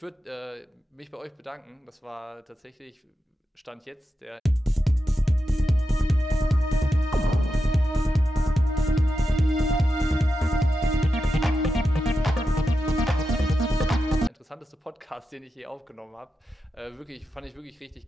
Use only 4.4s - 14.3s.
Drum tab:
HH |xxoxxxoxxxoxxxox|xxoxxxoxxxoxxxox|xxoxxxoxxxoxxxox|xxoxxxoxxxoxxxox|
CP |----------------|----------------|----------------|----------------|
SD |----------------|----------------|----------------|----------------|
BD |o---o---o---o---|o---o---o---o---|o---o---o---o---|o---o---o---o---|

HH |xxoxxxoxxxoxxxox|xxoxxxoxxxoxxxox|
CP |----x-------x---|----x-------x---|
SD |--r---r--r---r--|r---r--r---r--r-|
BD |o---o---o---o---|o---o---o---o---|